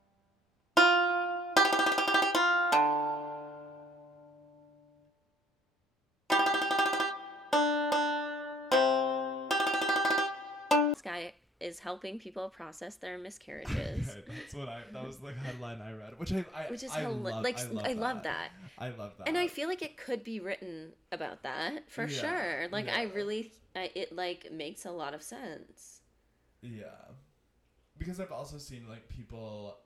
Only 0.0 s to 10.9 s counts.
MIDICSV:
0, 0, Header, 1, 2, 480
1, 0, Start_track
1, 0, Tempo, 780234
1, 9, Time_signature, 4, 2, 24, 8
1, 2889, Tempo, 819672
1, 4329, Tempo, 789474
1, 6630, End_track
2, 0, Start_track
2, 0, Title_t, "Pipa"
2, 0, Program_c, 0, 105
2, 0, Note_on_c, 0, 55, 66
2, 363, Note_off_c, 0, 55, 0
2, 473, Note_on_c, 0, 65, 93
2, 937, Note_off_c, 0, 65, 0
2, 963, Note_on_c, 0, 67, 104
2, 1008, Note_off_c, 0, 67, 0
2, 1014, Note_on_c, 0, 67, 71
2, 1054, Note_off_c, 0, 67, 0
2, 1061, Note_on_c, 0, 67, 75
2, 1093, Note_off_c, 0, 67, 0
2, 1101, Note_on_c, 0, 67, 62
2, 1139, Note_off_c, 0, 67, 0
2, 1146, Note_on_c, 0, 67, 62
2, 1172, Note_off_c, 0, 67, 0
2, 1179, Note_on_c, 0, 67, 54
2, 1210, Note_off_c, 0, 67, 0
2, 1217, Note_on_c, 0, 67, 73
2, 1270, Note_off_c, 0, 67, 0
2, 1277, Note_on_c, 0, 67, 64
2, 1310, Note_off_c, 0, 67, 0
2, 1318, Note_on_c, 0, 67, 72
2, 1359, Note_off_c, 0, 67, 0
2, 1366, Note_on_c, 0, 67, 67
2, 1412, Note_off_c, 0, 67, 0
2, 1443, Note_on_c, 0, 65, 86
2, 1667, Note_off_c, 0, 65, 0
2, 1675, Note_on_c, 0, 50, 62
2, 1677, Note_on_c, 0, 62, 75
2, 3091, Note_off_c, 0, 62, 0
2, 3114, Note_off_c, 0, 50, 0
2, 3828, Note_on_c, 0, 55, 51
2, 3839, Note_on_c, 0, 67, 80
2, 3875, Note_off_c, 0, 67, 0
2, 3882, Note_on_c, 0, 67, 53
2, 3916, Note_off_c, 0, 67, 0
2, 3923, Note_on_c, 0, 67, 60
2, 3961, Note_off_c, 0, 67, 0
2, 3968, Note_on_c, 0, 67, 52
2, 4006, Note_off_c, 0, 67, 0
2, 4013, Note_on_c, 0, 67, 55
2, 4059, Note_off_c, 0, 67, 0
2, 4066, Note_on_c, 0, 67, 55
2, 4106, Note_off_c, 0, 67, 0
2, 4113, Note_on_c, 0, 67, 63
2, 4147, Note_off_c, 0, 67, 0
2, 4154, Note_on_c, 0, 67, 54
2, 4190, Note_off_c, 0, 67, 0
2, 4197, Note_on_c, 0, 67, 67
2, 4230, Note_off_c, 0, 67, 0
2, 4237, Note_on_c, 0, 67, 61
2, 4286, Note_off_c, 0, 67, 0
2, 4555, Note_on_c, 0, 62, 73
2, 4786, Note_off_c, 0, 62, 0
2, 4793, Note_on_c, 0, 62, 73
2, 5258, Note_off_c, 0, 62, 0
2, 5278, Note_on_c, 0, 60, 74
2, 5283, Note_off_c, 0, 55, 0
2, 5287, Note_on_c, 0, 48, 58
2, 5742, Note_off_c, 0, 60, 0
2, 5759, Note_on_c, 0, 67, 78
2, 5808, Note_off_c, 0, 67, 0
2, 5815, Note_on_c, 0, 67, 54
2, 5848, Note_off_c, 0, 67, 0
2, 5855, Note_on_c, 0, 67, 62
2, 5890, Note_off_c, 0, 67, 0
2, 5898, Note_on_c, 0, 67, 56
2, 5939, Note_off_c, 0, 67, 0
2, 5946, Note_on_c, 0, 67, 63
2, 5983, Note_off_c, 0, 67, 0
2, 5990, Note_on_c, 0, 67, 53
2, 6026, Note_off_c, 0, 67, 0
2, 6034, Note_on_c, 0, 67, 60
2, 6080, Note_off_c, 0, 67, 0
2, 6088, Note_on_c, 0, 67, 58
2, 6115, Note_off_c, 0, 67, 0
2, 6122, Note_on_c, 0, 67, 64
2, 6160, Note_off_c, 0, 67, 0
2, 6167, Note_on_c, 0, 67, 61
2, 6214, Note_off_c, 0, 67, 0
2, 6490, Note_on_c, 0, 62, 89
2, 6630, Note_off_c, 0, 48, 0
2, 6630, Note_off_c, 0, 62, 0
2, 6630, End_track
0, 0, End_of_file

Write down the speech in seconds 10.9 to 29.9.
Sky" is helping people process their miscarriages. That's what I. That was the headline I read, which I. I Which is I hila- love, like I love, I love that. I love that. And I feel like it could be written about that for Yeah, sure. Like I really, I, it like makes a lot of sense. Yeah. Because I've also seen like people